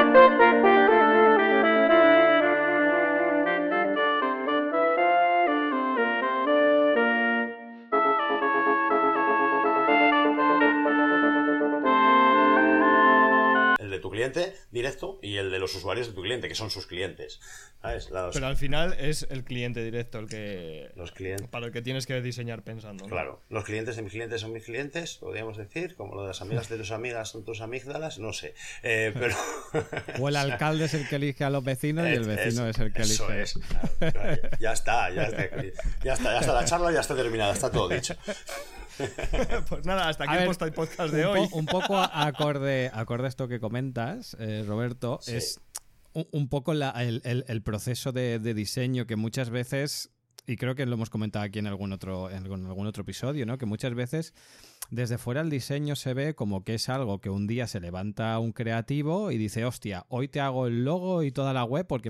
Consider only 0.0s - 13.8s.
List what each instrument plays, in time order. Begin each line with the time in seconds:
Already playing: french horn A#3
0.02 clarinet D4, flute D5
0.14 clarinet F4, bassoon C5, oboe C5, flute F5
0.27 clarinet D4, flute D5
0.39 french horn A#3, clarinet F4, bassoon A#4, oboe A#4, flute F5
0.52 clarinet D4, flute D5
0.64 clarinet F4, bassoon G4, oboe G4, flute F5
0.76 clarinet D4, flute D5
0.88 french horn A3, clarinet F4, bassoon A4, oboe A4, flute F5
1.01 clarinet D4, flute D5
1.13 clarinet F4, flute F5
1.26 clarinet D4, flute D5
1.37 french horn A3, clarinet E4, bassoon G4, oboe G4, flute E5
1.50 clarinet C#4, flute C#5
1.63 bassoon E4, clarinet E4, oboe E4, flute E5
1.76 clarinet C#4, flute C#5
1.89 french horn D3, bassoon E4, oboe E4, clarinet F4, flute F5
2.02 clarinet D4, flute D5
2.15 clarinet F4, flute F5
2.28 clarinet D4, flute D5
2.40 french horn D3, bassoon D4, oboe D4, clarinet F4, flute F5
2.54 clarinet D4, flute D5
2.66 clarinet F4, flute F5
2.79 french horn E3, clarinet D4, flute D5
2.91 clarinet F4, flute F5
3.04 clarinet D4, flute D5
3.18 clarinet F4, flute F5
3.31 clarinet D4, flute D5
3.44 french horn F3, clarinet F4, oboe G4, flute F5
3.58 clarinet D4, flute D5
3.71 french horn G3, clarinet F4, oboe A4, flute F5
3.85 clarinet D4, flute D5
3.96 bassoon D3, french horn D4, clarinet D4, oboe D5, flute D5
4.21 bassoon C3, french horn C4, clarinet C4, flute C5, oboe C5
4.46 bassoon D3, french horn D4, clarinet D4, flute D5, oboe D5
4.72 bassoon E3, french horn E4, clarinet E4, oboe E5, flute E5
4.97 bassoon F3, french horn F4, clarinet F4, flute F5, oboe F5
5.46 bassoon D3, french horn D4, clarinet D4, flute D5, oboe D5
5.71 bassoon C3, french horn C4, clarinet C4, oboe C5, flute C5
5.96 bassoon A#2, french horn A#3, clarinet A#3, flute A#4, oboe A#4
6.21 bassoon C3, french horn C4, clarinet C4, flute C5, oboe C5
6.44 bassoon D3, french horn D4, clarinet D4, flute D5, oboe D5
6.93 bassoon A#2, french horn A#3, clarinet A#3, flute A#4, oboe A#4
7.92 french horn A2, bassoon C#3, clarinet E4, oboe E5, flute A5
8.05 bassoon C#3, french horn C#3
8.19 oboe D5
8.29 french horn A2, bassoon C#3
8.41 bassoon C#3, french horn C#3, oboe C#5
8.53 bassoon C#3, french horn E3
8.65 french horn A2, bassoon C#3
8.89 french horn A2, bassoon C#3, oboe E5
9.02 french horn C#3, bassoon C#3
9.15 bassoon C#3, french horn E3, oboe C#5
9.26 french horn A2, bassoon C#3
9.39 bassoon C#3, french horn C#3
9.51 bassoon C#3, french horn E3
9.63 french horn A2, bassoon C#3, oboe E5
9.75 bassoon C#3, french horn C#3
9.87 french horn A2, bassoon D3, clarinet D4, oboe F5
10.00 bassoon D3, french horn D3
10.12 oboe D5
10.24 french horn A2, bassoon D3
10.37 bassoon D3, french horn D3, oboe C5
10.49 bassoon D3, french horn F3
10.60 french horn A2, bassoon D3, oboe A#4
10.85 french horn A2, bassoon D3, oboe A4
10.97 french horn D3, bassoon D3
11.10 bassoon D3, french horn F3
11.22 french horn A2, bassoon D3
11.35 bassoon D3, french horn D3
11.47 bassoon D3, french horn F3
11.60 french horn A2, bassoon D3
11.72 bassoon D3, french horn D3
11.83 bassoon C3, french horn A3, clarinet C4, oboe C5, flute A5
12.09 french horn A#3
12.32 french horn A3, clarinet D4, flute A5
12.57 clarinet D#4, oboe G5
12.81 clarinet D4, oboe A5, flute C6
13.05 clarinet C4
13.29 clarinet C4, flute C6
13.55 oboe F#5